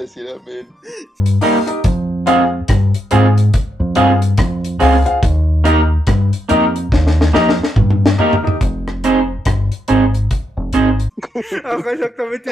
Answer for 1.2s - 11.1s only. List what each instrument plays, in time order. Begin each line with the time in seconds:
Already playing: fingered electric bass G2
1.26 closed hi-hat
1.41 clean electric guitar G3 A#3 D#4 G4, grand piano D#4 G4 A#4 D#5, open hi-hat
1.66 grand piano D#4 G4 A#4 D#5, closed hi-hat
1.84 fingered electric bass F2, kick, closed hi-hat
2.26 clean electric guitar G#3 C4 F4 G#4, grand piano F4 G#4 C5 F5, closed hi-hat
2.68 fingered electric bass G2, kick, cross-stick, closed hi-hat
2.94 closed hi-hat
3.11 fingered electric bass G#2, clean electric guitar G#3 C4 F4 G#4, grand piano F4 G#4 C5 F5, closed hi-hat
3.38 closed hi-hat
3.54 kick, closed hi-hat
3.80 fingered electric bass F2
3.95 fingered electric bass G2, clean electric guitar G#3 C4 F4 G#4, grand piano F4 G#4 C5 F5, closed hi-hat
4.22 closed hi-hat
4.38 fingered electric bass F2, kick, cross-stick, closed hi-hat
4.64 closed hi-hat
4.80 fingered electric bass C#2, clean electric guitar G#3 C4 F4 G#4, grand piano F4 G#4 C5 F5, open hi-hat
5.05 grand piano F4 G#4 C5 F5, closed hi-hat
5.23 fingered electric bass D#2, kick, closed hi-hat
5.64 clean electric guitar A#3 D#4 G4 A#4, grand piano D#4 G4 A#4 D#5, closed hi-hat
6.07 fingered electric bass G2, kick, cross-stick, closed hi-hat
6.33 closed hi-hat
6.49 fingered electric bass F2, clean electric guitar A#3 D#4 G4 A#4, grand piano D#4 G4 A#4 D#5, closed hi-hat
6.76 closed hi-hat
6.92 fingered electric bass D#2, kick, snare
7.07 snare
7.21 snare
7.33 fingered electric bass F2, clean electric guitar A#3 D#4 G4 A#4, grand piano D#4 G4 A#4 D#5, snare
7.49 snare
7.63 snare
7.76 fingered electric bass G2, kick, mid tom
7.90 mid tom
8.06 snare
8.18 clean electric guitar A#3 D#4 G4 A#4, grand piano D#4 G4 A#4 D#5, floor tom
8.33 floor tom
8.43 grand piano D#4 G4 A#4 D#5
8.47 floor tom
8.61 fingered electric bass F1, kick, closed hi-hat
8.88 cross-stick
9.04 clean electric guitar C4 D#4 G#4 C5, closed hi-hat
9.45 fingered electric bass G1, kick, cross-stick, closed hi-hat
9.72 closed hi-hat
9.88 fingered electric bass G#1, clean electric guitar C4 D#4 G#4 C5, closed hi-hat
10.14 closed hi-hat
10.31 kick, closed hi-hat
10.57 fingered electric bass F1
10.73 fingered electric bass G#1, clean electric guitar C4 D#4 G#4 C5, closed hi-hat
11.00 closed hi-hat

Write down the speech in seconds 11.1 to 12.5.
Ajá, exactamente.